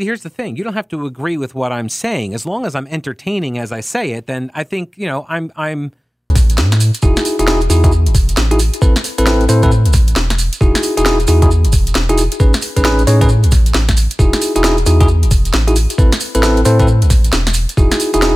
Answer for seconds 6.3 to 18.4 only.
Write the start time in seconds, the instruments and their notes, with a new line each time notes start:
Already playing: sub bass A1
6.35 kick, snare, open hi-hat, maracas
6.50 closed hi-hat, maracas
6.57 sub bass A2, snare, maracas
6.72 snare, closed hi-hat, maracas
6.80 open hi-hat, maracas
6.94 closed hi-hat, maracas
7.02 sub bass E1, tine electric piano D#4 E4 F#4 G#4, kick, maracas
7.16 snare, closed hi-hat, maracas
7.25 open hi-hat, maracas
7.39 sub bass E1, tine electric piano D#4 E4 F#4 G#4, closed hi-hat, maracas
7.47 tine electric piano D#4 E4 F#4 G#4, snare, maracas
7.61 closed hi-hat, maracas
7.70 sub bass E2, tine electric piano D#4 E4 F#4 G#4, open hi-hat, maracas
7.84 tine electric piano D#4 E4 F#4 G#4, kick, closed hi-hat, maracas
7.92 maracas
8.06 sub bass E1, closed hi-hat, maracas
8.15 kick, open hi-hat, maracas
8.29 closed hi-hat, maracas
8.37 sub bass A1, snare, maracas
8.51 tine electric piano D#4 E4 F#4 G#4, closed hi-hat, maracas
8.59 open hi-hat, maracas
8.74 closed hi-hat, maracas
8.82 sub bass A1, tine electric piano C4 E4 A4 B4, kick, maracas
8.96 snare, closed hi-hat, maracas
9.04 open hi-hat, maracas
9.18 sub bass A1, tine electric piano C4 E4 A4 B4, closed hi-hat, maracas
9.26 tine electric piano C4 E4 A4 B4, snare, maracas
9.41 closed hi-hat, maracas
9.49 sub bass A2, tine electric piano C4 E4 A4 C5, open hi-hat, maracas
9.63 tine electric piano C4 E4 A4 B4, kick, closed hi-hat, maracas
9.71 maracas
9.85 sub bass A1, closed hi-hat, maracas
9.93 kick, snare, open hi-hat, maracas
10.08 closed hi-hat, maracas
10.16 sub bass E1, snare, maracas
10.30 snare, closed hi-hat, maracas
10.38 open hi-hat, maracas
10.53 closed hi-hat, maracas
10.61 sub bass E1, tine electric piano D#4 E4 F#4 G#4, kick, maracas
10.75 snare, closed hi-hat, maracas
10.83 open hi-hat, maracas
10.97 sub bass E1, tine electric piano D#4 E4 F#4 G#4, closed hi-hat, maracas
11.06 tine electric piano D#4 E4 F#4 G#4, snare, maracas
11.20 closed hi-hat, maracas
11.27 sub bass E2, tine electric piano D#4 E4 F#4 G#4, open hi-hat, maracas
11.42 tine electric piano D#4 E4 F#4 G#4, kick, closed hi-hat, maracas
11.51 maracas
11.64 sub bass E1, closed hi-hat, maracas
11.72 kick, open hi-hat, maracas
11.87 closed hi-hat, maracas
11.94 sub bass E1, snare, maracas
12.09 tine electric piano D#4 E4 F#4 G#4, closed hi-hat, maracas
12.18 open hi-hat, maracas
12.32 closed hi-hat, maracas
12.40 sub bass A1, tine electric piano C#4 D#4 G#4 B4, kick, maracas
12.53 snare, closed hi-hat, maracas
12.62 open hi-hat, maracas
12.76 sub bass A1, tine electric piano C#4 D#4 G#4 B4, kick, closed hi-hat, maracas
12.85 tine electric piano C#4 D#4 G#4 B4, snare, maracas
12.99 closed hi-hat, maracas
13.07 sub bass A2, tine electric piano C#4 D#4 G#4 C#5, open hi-hat, maracas
13.21 tine electric piano C#4 D#4 G#4 B4, kick, closed hi-hat, maracas
13.29 maracas
13.43 sub bass A1, closed hi-hat, maracas
13.51 kick, snare, open hi-hat, maracas
13.66 closed hi-hat, maracas
13.74 sub bass A1, snare, maracas
13.88 kick, snare, closed hi-hat, maracas
13.97 open hi-hat, maracas
14.11 closed hi-hat, maracas
14.19 sub bass E1, tine electric piano D#4 E4 F#4 G#4, kick, maracas
14.33 snare, closed hi-hat, maracas
14.42 open hi-hat, maracas
14.56 sub bass E1, tine electric piano D#4 E4 F#4 G#4, closed hi-hat, maracas
14.64 tine electric piano D#4 E4 F#4 G#4, snare, maracas
14.77 closed hi-hat, maracas
14.86 sub bass E2, tine electric piano D#4 E4 F#4 G#4, open hi-hat, maracas
15.00 tine electric piano D#4 E4 F#4 G#4, kick, closed hi-hat, maracas
15.08 maracas
15.23 sub bass E1, closed hi-hat, maracas
15.31 kick, open hi-hat, maracas
15.45 closed hi-hat, maracas
15.54 sub bass A1, snare, maracas
15.68 tine electric piano D#4 E4 F#4 G#4, closed hi-hat, maracas
15.76 open hi-hat, maracas
15.90 closed hi-hat, maracas
15.98 sub bass A1, tine electric piano C4 E4 A4 B4, kick, maracas
16.12 snare, closed hi-hat, maracas
16.20 open hi-hat, maracas
16.35 sub bass A1, tine electric piano C4 E4 A4 B4, closed hi-hat, maracas
16.43 tine electric piano C4 E4 A4 B4, snare, maracas
16.57 closed hi-hat, maracas
16.65 sub bass A2, tine electric piano C4 E4 A4 C5, open hi-hat, maracas
16.79 tine electric piano C4 E4 A4 B4, kick, closed hi-hat, maracas
16.88 maracas
17.02 sub bass A1, closed hi-hat, maracas
17.10 kick, snare, open hi-hat, maracas
17.24 closed hi-hat, maracas
17.32 sub bass E1, snare, maracas
17.47 snare, closed hi-hat, maracas
17.54 open hi-hat, maracas
17.69 closed hi-hat, maracas
17.77 sub bass E1, tine electric piano D#4 E4 F#4 G#4, kick, maracas
17.91 snare, closed hi-hat, maracas
18.00 open hi-hat, maracas
18.14 sub bass E1, tine electric piano D#4 E4 F#4 G#4, closed hi-hat, maracas
18.22 tine electric piano D#4 E4 F#4 G#4, snare, maracas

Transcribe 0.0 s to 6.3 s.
here's the thing: you don't have to agree with what I'm saying. As long as I'm entertaining as I say it, then I think you know I'm I'm